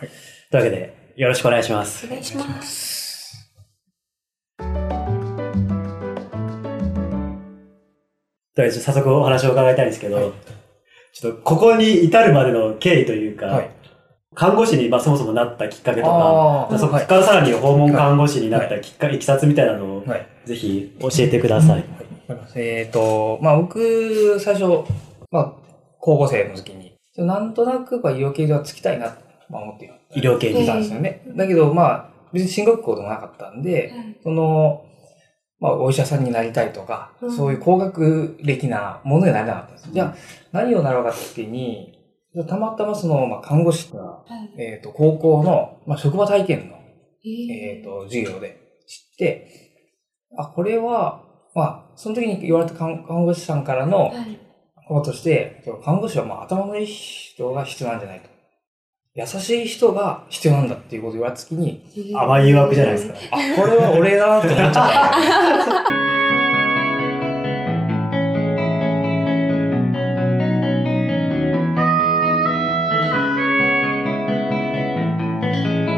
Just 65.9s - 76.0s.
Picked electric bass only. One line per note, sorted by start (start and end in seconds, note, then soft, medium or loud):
65.90 66.22 C#2 medium
66.30 66.49 C#2 medium
66.53 66.72 C#2 medium
66.76 66.95 C#2 medium
66.99 67.17 C#2 medium
67.22 67.40 C#2 medium
67.45 67.63 C#2 medium
67.67 68.04 A1 medium
68.12 68.31 A1 medium
68.36 68.54 A1 medium
68.59 68.77 A1 medium
68.81 69.00 A1 medium
69.04 69.22 A1 medium
69.27 69.45 A1 medium
69.49 69.68 A1 medium
69.72 69.91 B1 medium
69.95 70.13 B1 medium
70.17 70.36 B1 medium
70.40 70.59 B1 medium
70.63 70.82 B1 medium
70.85 71.04 B1 medium
71.08 71.27 A1 medium
71.31 71.50 D#2 medium
71.53 71.72 E2 medium
71.77 71.96 E2 medium
72.00 72.18 E2 medium
72.23 72.41 E2 medium
72.46 72.64 E2 loud
72.68 72.87 E2 medium
72.91 73.10 D#2 medium
73.14 73.51 C#2 medium
73.59 73.78 C#2 medium
73.82 74.01 C#2 medium
74.05 74.24 C#2 medium
74.28 74.47 C#2 medium
74.50 74.69 C#2 medium
74.74 74.92 C#2 medium
74.96 75.34 A1 medium
75.42 75.61 A1 medium
75.65 75.83 A1 medium
75.87 75.97 A1 medium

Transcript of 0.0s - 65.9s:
はいというわけで、よろしくお願いします。お願いします。というわけで、早速お話を伺いたいんですけど、はいちょっと、ここに至るまでの経緯というか、はい。看護師に、まあ、そもそもなったきっかけとか、あーそこはいからさらに訪問看護師になったきっかけ、いきさつみたいなのを、はい。ぜひ教えてください。えっ、と、まあ僕、最初、まあ、高校生の時に、なんとなくまあ医療系ではつきたいなとまあ思って医療系にいたんですよね。だけど、まあ、別に進学校でもなかったんで、その、まあ、お医者さんになりたいとか、うんそういう高学歴なものにはなれなかったんです。じゃあ、何を習うかって時に、たまたまその、まあ、看護師が、はい。えっ、と、高校の、まあ、職場体験のええっ、と、授業で知って、あ、これは、まあ、その時に言われた看看護師さんからの。こととして、看護師はまあ頭のいい人が必要なんじゃないと。優しい人が必要なんだっていうことを言われた時に、甘い誘惑じゃないですか。あ、これは俺だなと思っちゃった。